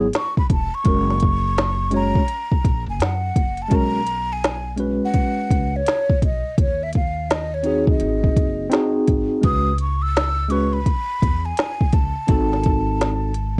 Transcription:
0.14 0.37 C#6 loud
0.14 snare loud
0.14 closed hi-hat loud
0.37 0.50 B5 medium
0.37 kick medium
0.50 0.69 E1 loud
0.50 0.76 A5 loud
0.50 kick medium
0.50 closed hi-hat medium
0.75 1.94 C#6 loud
0.84 2.12 F#1 loud
0.84 1.13 G#3 medium
0.84 1.14 C#4 medium
0.84 1.14 F#4 medium
0.84 1.15 A#4 medium
0.84 kick loud
0.84 closed hi-hat medium
1.10 snare soft
1.20 kick medium
1.20 closed hi-hat medium
1.58 snare loud
1.58 closed hi-hat medium
1.90 2.20 G#3 medium
1.90 2.20 C#4 medium
1.90 2.21 F#4 medium
1.90 2.22 C#5 medium
1.90 closed hi-hat medium
1.95 2.85 A#5 loud
2.15 kick medium
2.28 closed hi-hat medium
2.51 kick medium
2.64 2.84 A#1 loud
2.64 kick loud
2.64 closed hi-hat medium
2.86 2.98 F#1 medium
2.86 3.04 G#5 medium
3.00 3.30 F#2 loud
3.00 3.63 F#5 medium
3.00 snare loud
3.00 closed hi-hat loud
3.36 3.66 F#1 medium
3.36 kick medium
3.36 closed hi-hat medium
3.57 closed hi-hat soft
3.62 3.77 A5 medium
3.68 4.98 B1 loud
3.68 3.98 G#3 medium
3.68 3.99 C#4 medium
3.68 3.99 F#4 medium
3.68 4.00 A#4 medium
3.68 kick loud
3.68 closed hi-hat medium
3.75 4.34 A#5 loud
4.06 closed hi-hat medium
4.33 4.74 G#5 medium
4.44 snare loud
4.44 closed hi-hat medium
4.76 5.80 G#3 medium
4.76 5.80 C#4 medium
4.76 5.81 F#4 medium
4.76 5.81 B4 medium
4.76 closed hi-hat medium
5.05 5.78 F#5 medium
5.14 kick medium
5.14 closed hi-hat medium
5.50 5.80 C#2 medium
5.50 kick medium
5.50 closed hi-hat medium
5.76 6.24 C#5 loud
5.87 snare loud
5.87 closed hi-hat loud
6.10 kick loud
6.22 6.41 B1 loud
6.22 6.57 D#5 medium
6.22 kick medium
6.22 closed hi-hat medium
6.58 8.02 D#2 medium
6.58 6.85 C#5 medium
6.58 kick loud
6.58 closed hi-hat medium
6.83 6.95 E5 medium
6.93 7.32 F5 medium
6.93 kick medium
6.93 closed hi-hat medium
7.30 7.56 D#5 medium
7.30 snare loud
7.30 closed hi-hat medium
7.54 7.89 C#5 medium
7.63 8.66 C4 medium
7.63 8.67 D#4 medium
7.63 8.67 F#4 medium
7.63 8.68 G#4 medium
7.63 closed hi-hat medium
7.87 8.92 D#5 medium
7.87 kick loud
8.00 8.30 G#1 medium
8.00 closed hi-hat medium
8.24 kick medium
8.37 8.66 F#1 medium
8.37 kick loud
8.37 closed hi-hat medium
8.70 9.42 C4 medium
8.70 9.43 D#4 medium
8.70 9.42 F#4 medium
8.70 9.44 G#4 medium
8.70 snare loud
8.70 closed hi-hat loud
9.08 9.27 G#1 medium
9.08 kick medium
9.08 closed hi-hat medium
9.41 10.82 C#2 loud
9.41 9.70 G#3 medium
9.41 9.71 C#4 medium
9.41 9.71 F#4 medium
9.41 9.72 B4 medium
9.41 9.78 D#6 loud
9.41 kick loud
9.41 closed hi-hat medium
9.78 10.04 C#6 loud
9.78 closed hi-hat medium
10.02 10.52 E6 loud
10.17 snare loud
10.17 closed hi-hat medium
10.49 10.78 G#3 medium
10.49 10.78 C#4 medium
10.49 10.79 F#4 medium
10.49 10.79 B4 medium
10.49 10.75 C#6 loud
10.49 closed hi-hat medium
10.74 11.47 B5 loud
10.86 kick medium
10.86 closed hi-hat medium
11.22 11.52 E2 loud
11.22 kick loud
11.22 closed hi-hat medium
11.46 11.96 G#5 loud
11.57 snare loud
11.57 closed hi-hat loud
11.81 kick medium
11.93 12.12 C#2 loud
11.93 13.59 A5 medium
11.93 kick loud
11.93 closed hi-hat medium
12.27 13.55 G#1 loud
12.27 13.30 C4 medium
12.27 13.31 D#4 medium
12.27 13.31 F#4 medium
12.27 13.32 A4 medium
12.27 kick loud
12.27 closed hi-hat medium
12.53 snare soft
12.64 kick medium
12.64 closed hi-hat medium
13.01 snare loud
13.01 closed hi-hat medium
13.34 closed hi-hat medium

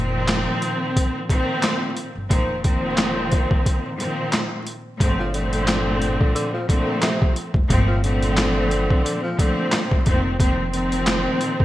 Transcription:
0.00 0.45 F1 loud
0.00 1.19 A#2 loud
0.00 1.20 D#3 medium
0.00 1.20 F3 loud
0.00 1.20 C4 loud
0.28 snare loud
0.28 clap loud
0.28 closed hi-hat medium
0.62 closed hi-hat medium
0.96 kick medium
0.96 closed hi-hat loud
1.29 2.08 A#2 loud
1.29 2.08 D#3 medium
1.29 2.08 F3 medium
1.29 2.09 C4 loud
1.29 kick medium
1.29 closed hi-hat medium
1.62 snare loud
1.62 clap loud
1.62 closed hi-hat medium
1.97 closed hi-hat medium
2.15 2.30 G1 medium
2.29 3.46 F1 loud
2.29 2.61 A#2 medium
2.29 2.62 D#3 medium
2.29 2.62 F3 medium
2.29 2.62 C4 loud
2.29 kick loud
2.29 closed hi-hat medium
2.64 3.90 A#2 loud
2.64 3.90 D#3 loud
2.64 3.90 F3 loud
2.64 3.91 C4 loud
2.64 kick loud
2.64 closed hi-hat medium
2.97 snare loud
2.97 clap loud
2.97 closed hi-hat medium
3.32 kick loud
3.32 closed hi-hat medium
3.51 kick loud
3.66 kick medium
3.66 closed hi-hat medium
3.98 4.61 A#2 medium
3.98 4.62 D#3 medium
3.98 4.62 F3 medium
3.98 4.62 C4 loud
3.98 closed hi-hat medium
4.32 snare loud
4.32 clap loud
4.32 closed hi-hat medium
4.67 closed hi-hat medium
5.00 6.16 G1 loud
5.00 5.31 A#2 medium
5.00 5.32 F3 medium
5.00 5.32 A3 medium
5.00 5.32 C4 loud
5.00 kick loud
5.00 closed hi-hat medium
5.20 5.33 F3 medium
5.34 6.59 A#2 loud
5.34 6.31 D3 medium
5.34 6.59 F3 loud
5.34 6.59 A3 loud
5.34 6.60 C4 loud
5.34 closed hi-hat medium
5.53 closed hi-hat medium
5.67 snare loud
5.67 clap loud
5.67 closed hi-hat loud
6.02 closed hi-hat medium
6.21 kick loud
6.35 6.52 D3 loud
6.35 closed hi-hat loud
6.54 6.68 F3 medium
6.69 7.47 A#2 loud
6.69 6.99 D3 medium
6.69 7.48 F3 loud
6.69 7.48 A3 loud
6.69 7.48 C4 loud
6.69 kick medium
6.69 closed hi-hat medium
7.02 7.33 C3 medium
7.02 snare loud
7.02 clap loud
7.02 closed hi-hat medium
7.22 kick loud
7.36 closed hi-hat medium
7.54 7.66 F1 medium
7.54 kick loud
7.69 8.86 G1 loud
7.69 8.01 A#2 loud
7.69 8.01 F3 loud
7.69 8.01 A3 medium
7.69 8.02 C4 loud
7.69 kick loud
7.69 closed hi-hat medium
7.88 8.02 F3 medium
8.04 9.29 A#2 loud
8.04 9.01 D3 medium
8.04 9.29 F3 loud
8.04 9.29 A3 loud
8.04 9.30 C4 loud
8.04 closed hi-hat medium
8.23 closed hi-hat medium
8.37 snare loud
8.37 clap loud
8.37 closed hi-hat medium
8.71 closed hi-hat medium
8.90 kick loud
9.04 9.21 D3 loud
9.04 closed hi-hat loud
9.23 9.37 F3 medium
9.38 10.01 A#2 loud
9.38 9.88 D3 medium
9.38 10.01 F3 loud
9.38 10.02 A3 medium
9.38 10.02 C4 loud
9.38 kick medium
9.38 closed hi-hat medium
9.72 snare loud
9.72 clap loud
9.72 closed hi-hat medium
9.91 kick loud
10.06 11.24 F1 loud
10.06 10.37 A#2 loud
10.06 10.38 D#3 medium
10.06 10.38 F3 medium
10.06 10.38 C4 loud
10.06 kick loud
10.06 closed hi-hat medium
10.38 10.70 A#2 loud
10.38 10.71 D#3 medium
10.38 10.71 F3 medium
10.38 10.71 C4 loud
10.38 kick loud
10.38 closed hi-hat medium
10.72 11.64 A#2 loud
10.72 11.64 D#3 medium
10.72 11.64 F3 loud
10.72 11.64 C4 loud
10.72 closed hi-hat medium
10.92 closed hi-hat medium
11.07 snare loud
11.07 clap loud
11.07 closed hi-hat medium
11.41 closed hi-hat medium
11.60 kick loud

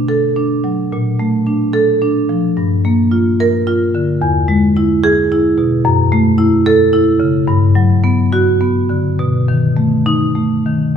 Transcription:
0.00 0.88 B2 medium
0.00 0.26 D4 medium
0.08 0.54 A4 medium
0.36 0.81 D4 medium
0.64 0.92 F#3 medium
0.92 2.54 A#2 medium
1.19 1.63 A3 medium
1.47 1.91 D4 medium
1.73 2.19 A4 medium
2.02 2.47 D4 medium
2.29 2.58 F3 medium
2.57 4.18 G2 medium
2.85 3.29 A#3 medium
3.11 3.56 F4 medium
3.40 3.84 A#4 loud
3.67 4.11 F4 medium
3.95 4.22 D3 medium
4.22 5.81 E2 loud
4.48 4.93 G#3 medium
4.77 5.21 E4 medium
5.04 5.47 G#4 loud
5.32 5.75 E4 medium
5.58 5.85 B2 medium
5.85 7.44 F#2 loud
6.12 6.55 A3 medium
6.38 6.82 E4 medium
6.66 7.10 A4 loud
6.93 7.37 E4 medium
7.20 7.48 C#3 medium
7.48 9.14 G2 loud
7.75 8.21 F#3 medium
8.04 8.49 B3 medium
8.32 8.78 F#4 loud
8.61 9.07 B3 medium
8.89 9.19 D3 medium
9.19 10.90 B2 medium
9.48 9.94 D#3 medium
9.77 10.24 A3 medium
10.06 10.53 D#4 medium
10.35 10.83 A3 medium
10.66 10.95 D#3 medium

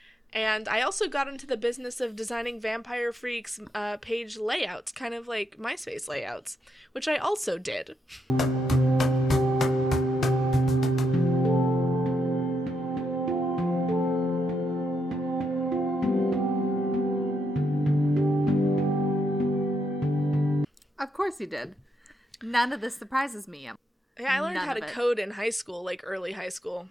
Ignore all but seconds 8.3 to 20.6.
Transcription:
8.30 8.67 C3 medium
8.30 8.41 G4 medium
8.39 cajon slap medium
8.70 9.89 C3 loud
8.70 9.32 C4 medium
8.70 cajon bass medium
8.70 cajon slap soft
9.00 cajon slap medium
9.16 cajon slap soft
9.30 9.62 G4 medium
9.30 cajon bass medium
9.47 cajon slap soft
9.61 10.23 C4 medium
9.61 cajon slap medium
9.92 cajon bass medium
9.92 cajon slap soft
10.23 10.51 C3 medium
10.23 10.83 G4 medium
10.23 cajon slap medium
10.53 11.11 C3 medium
10.53 cajon bass soft
10.68 cajon bass soft
10.83 cajon slap soft
10.98 cajon slap soft
11.14 12.32 F3 medium
11.14 11.44 C4 medium
11.45 12.06 A4 medium
12.06 12.65 C4 medium
12.67 12.95 C4 medium
12.97 13.55 C4 medium
13.28 13.58 F4 medium
13.58 14.77 F3 medium
13.58 13.89 C4 medium
13.89 14.50 A4 medium
14.49 15.10 C4 medium
15.11 15.39 C4 medium
15.41 15.99 C4 medium
15.72 16.03 F4 medium
16.02 17.21 G3 medium
16.02 16.33 B3 medium
16.32 16.94 G4 medium
16.94 17.56 B3 medium
17.56 17.85 D3 medium
17.86 18.44 D3 medium
18.17 18.48 G4 medium
18.47 19.66 G3 medium
18.47 18.78 B3 medium
18.78 19.39 G4 medium
19.40 20.01 B3 medium
20.02 20.30 D3 medium
20.33 20.65 D3 medium

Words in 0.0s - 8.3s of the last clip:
and I also got into the business of designing Vampire Freaks uh, page layouts, kind of like MySpace layouts, which I also did.